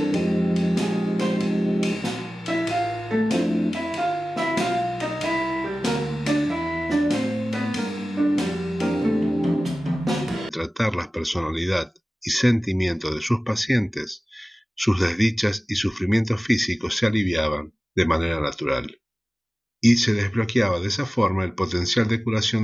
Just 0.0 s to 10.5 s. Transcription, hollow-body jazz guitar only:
0.80 1.20 G#4 medium
1.21 1.33 C5 medium
2.48 2.68 E4 medium
2.48 2.68 E5 medium
2.71 3.10 F4 medium
2.71 3.10 F5 medium
3.11 3.31 A3 medium
3.11 3.31 A4 medium
3.34 3.73 C4 medium
3.34 3.73 C5 medium
3.75 3.95 E4 medium
3.75 3.94 E5 loud
3.98 4.37 F4 medium
3.98 4.37 F5 loud
4.37 4.58 E4 medium
4.37 4.57 E5 loud
4.60 5.00 F4 medium
4.60 5.00 F5 medium
5.01 5.21 D#4 medium
5.01 5.21 D#5 medium
5.24 5.64 E4 medium
5.24 5.63 E5 medium
5.64 5.85 G3 soft
5.64 5.84 G4 medium
5.86 6.27 A#3 medium
5.86 6.26 A#4 medium
6.27 6.48 D4 medium
6.27 6.47 D5 medium
6.50 6.90 E4 medium
6.50 6.90 E5 loud
6.91 7.11 D4 medium
6.91 7.11 D5 medium
7.14 7.54 C4 medium
7.14 7.53 C5 medium
7.53 7.74 B3 medium
7.53 7.74 B4 medium
7.77 8.17 A#3 medium
7.77 8.17 A#4 medium
8.17 8.38 D3 medium
8.17 8.38 D4 medium
8.40 8.80 G3 medium
8.40 8.80 G4 medium
8.80 9.01 A#3 medium
8.80 9.01 A#4 medium
9.04 10.15 A3 medium
9.04 10.15 A4 medium
10.28 10.49 G3 soft
10.28 10.49 A#3 soft
10.28 10.49 E4 medium

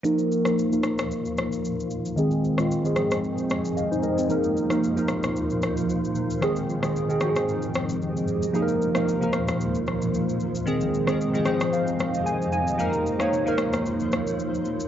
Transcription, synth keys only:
0.04 0.43 F3 medium
0.04 0.43 A#3 medium
0.04 0.44 D#4 medium
0.04 0.44 A#4 medium
0.45 0.70 F3 medium
0.45 0.71 A#3 medium
0.45 0.71 D#4 medium
0.45 0.72 A#4 medium
0.71 1.72 F3 medium
0.71 1.72 A#3 medium
0.71 1.72 D#4 medium
0.71 1.73 A#4 medium
2.16 2.55 D#3 medium
2.16 2.56 G#3 medium
2.16 2.56 C4 medium
2.16 2.57 G#4 medium
2.57 2.83 D#3 medium
2.57 2.83 G#3 medium
2.57 2.84 C4 medium
2.57 2.84 F4 medium
2.84 2.96 D#3 medium
2.84 2.95 G#3 medium
2.84 2.96 C4 medium
2.84 2.97 G#4 medium
2.96 3.97 F3 medium
2.96 3.98 G#3 medium
2.96 3.77 C4 medium
2.96 3.77 G#4 medium
3.50 3.75 G#5 medium
3.77 3.90 D#5 medium
3.77 4.01 F5 medium
3.91 4.03 D#4 medium
3.91 4.03 C5 medium
4.03 4.17 A#4 medium
4.03 4.28 D#5 medium
4.18 4.43 C4 medium
4.18 4.43 G#4 medium
4.29 4.68 F3 medium
4.29 4.68 A#3 medium
4.29 4.69 D#4 medium
4.29 4.69 A#4 medium
4.70 4.95 F3 medium
4.70 4.96 A#3 medium
4.70 4.96 D#4 medium
4.70 4.96 A#4 medium
4.96 5.96 F3 medium
4.96 5.97 A#3 medium
4.96 5.97 D#4 medium
4.96 5.98 A#4 medium
6.41 6.80 D#3 medium
6.41 6.81 G#3 medium
6.41 6.81 C4 medium
6.41 6.81 G#4 medium
6.82 7.07 D#3 medium
6.82 7.08 G#3 medium
6.82 7.08 C4 medium
6.82 7.09 G#4 medium
7.09 7.21 D#3 medium
7.09 7.20 G#3 medium
7.09 7.21 C4 medium
7.09 7.22 G#4 medium
7.21 8.22 F3 medium
7.21 8.22 G#3 medium
7.21 8.23 C4 medium
7.21 7.29 F#4 medium
7.29 8.26 G#4 medium
8.53 8.93 F3 medium
8.53 8.93 A#3 medium
8.53 8.93 D#4 medium
8.53 8.62 G#4 medium
8.62 8.96 A#4 medium
8.95 9.20 F3 medium
8.95 9.20 A#3 medium
8.95 9.21 D#4 medium
8.95 9.21 A#4 medium
9.21 10.21 F3 medium
9.21 10.22 A#3 medium
9.21 10.22 D#4 medium
9.21 10.22 A#4 medium
10.66 11.05 D#3 medium
10.66 11.05 G#3 medium
10.66 11.06 C4 medium
10.66 11.06 G#4 medium
11.07 11.32 D#3 medium
11.07 11.33 G#3 medium
11.07 11.33 C4 medium
11.07 11.34 G#4 medium
11.33 11.46 D#3 medium
11.33 11.45 G#3 medium
11.33 11.46 C4 medium
11.33 11.47 G#4 medium
11.45 12.47 F3 medium
11.45 12.47 G#3 medium
11.45 12.48 C4 medium
11.45 12.48 G#4 medium
11.45 11.71 C5 medium
11.73 12.22 F5 medium
12.26 12.51 G#5 medium
12.53 12.77 G#5 medium
12.78 13.17 F3 medium
12.78 13.18 A#3 medium
12.78 13.18 D#4 medium
12.78 13.19 A#4 medium
13.19 13.45 F3 medium
13.19 13.45 A#3 medium
13.19 13.46 D#4 medium
13.19 13.46 C#5 medium
13.46 14.46 F3 medium
13.46 14.46 A#3 medium
13.46 14.47 D#4 medium
13.46 14.47 A#4 medium

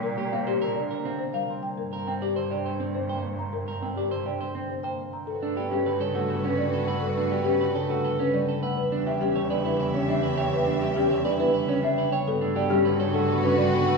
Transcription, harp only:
0.00 0.75 C3 medium
0.00 0.61 D3 medium
0.00 1.33 G3 medium
0.00 0.18 A#3 medium
0.00 1.49 C4 medium
0.19 0.89 A#3 medium
0.62 1.81 D3 medium
0.77 1.81 C3 medium
0.91 1.63 A#3 medium
1.34 5.24 G3 medium
1.50 1.81 C4 medium
1.64 3.09 A#3 medium
1.93 2.65 C4 medium
2.37 4.10 D3 medium
2.52 4.25 C3 medium
2.66 3.38 C4 medium
3.10 4.82 A#3 medium
3.40 3.67 C4 medium
3.68 4.39 C4 medium
4.11 5.30 D3 medium
4.26 5.30 C3 medium
4.41 5.12 C4 medium
4.83 5.30 A#3 medium
5.13 5.30 C4 medium
5.42 6.13 A3 medium
5.56 6.28 B3 medium
5.71 6.57 G3 medium
5.86 7.60 D3 medium
6.00 7.74 C#3 medium
6.14 6.86 A3 medium
6.29 6.72 B3 medium
6.58 7.45 G3 medium
6.73 7.30 B3 medium
6.87 7.15 A3 medium
7.16 7.88 A3 medium
7.31 8.02 B3 medium
7.47 8.32 G3 medium
7.61 8.80 D3 medium
7.75 8.80 C#3 medium
7.89 8.61 A3 medium
8.03 8.46 B3 medium
8.33 9.19 G3 medium
8.47 8.91 B3 medium
8.62 8.79 A3 medium
8.92 9.63 B3 medium
9.06 9.78 C#4 medium
9.20 10.07 G3 medium
9.35 11.09 D3 medium
9.50 11.23 C#3 medium
9.64 10.36 B3 medium
9.79 10.23 C#4 medium
10.08 10.95 G3 medium
10.24 10.79 C#4 medium
10.37 10.65 B3 medium
10.66 11.38 B3 medium
10.81 11.53 C#4 medium
10.96 11.82 G3 medium
11.10 12.29 D3 medium
11.25 12.29 C#3 medium
11.39 12.12 B3 medium
11.54 11.97 C#4 medium
11.83 12.70 G3 medium
11.98 12.29 C#4 medium
12.13 12.26 B3 medium
12.27 12.55 B3 loud
12.42 13.13 A3 medium
12.57 13.28 B3 medium
12.71 13.57 G3 loud
12.86 13.97 D3 medium
13.00 13.97 C#3 medium
13.15 13.86 A3 medium
13.30 13.71 B3 medium
13.58 13.97 G3 medium
13.73 13.97 B3 medium
13.87 13.97 A3 medium

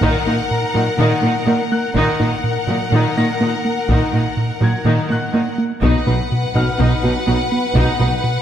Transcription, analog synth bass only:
0.03 0.17 A#2 medium
0.27 0.42 A#2 medium
0.51 0.65 A#2 medium
0.75 0.89 A#2 medium
0.99 1.14 A#2 medium
1.23 1.37 A#3 medium
1.47 1.62 A#3 medium
1.72 1.86 A#3 medium
1.95 2.10 A#2 medium
2.20 2.34 A#2 medium
2.44 2.58 A#2 medium
2.67 2.82 A#2 medium
2.92 3.07 A#2 medium
3.17 3.31 A#3 soft
3.41 3.55 A#3 medium
3.65 3.79 A#3 medium
3.89 4.03 A#2 medium
4.13 4.28 A#2 medium
4.37 4.52 A#2 medium
4.61 4.76 A#2 medium
4.85 5.00 A#2 medium
5.10 5.25 A#3 soft
5.34 5.48 A#3 medium
5.58 5.73 A#3 medium
5.82 5.97 B2 medium
6.07 6.21 B2 medium
6.32 6.46 B2 medium
6.55 6.70 B2 medium
6.81 6.95 B2 medium
7.05 7.19 B3 medium
7.27 7.42 B3 medium
7.52 7.66 B3 medium
7.75 7.90 B2 medium
8.00 8.14 B2 medium
8.24 8.38 B2 medium

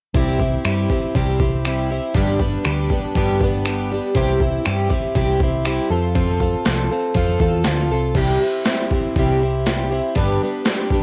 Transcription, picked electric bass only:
0.14 0.56 C2 medium
0.65 0.86 G2 medium
1.15 1.99 C2 medium
2.14 2.56 G1 medium
2.65 2.86 D2 medium
3.16 3.99 G1 medium
4.15 4.57 C2 medium
4.67 4.87 G2 medium
5.16 5.78 C2 medium
5.90 6.53 F2 medium
6.67 6.87 C2 medium
7.15 7.37 F2 medium
7.40 7.63 E2 medium
7.66 7.88 D2 medium
7.90 8.13 C2 medium
8.15 8.36 C2 medium
9.16 9.99 C2 medium
10.16 10.37 G1 medium

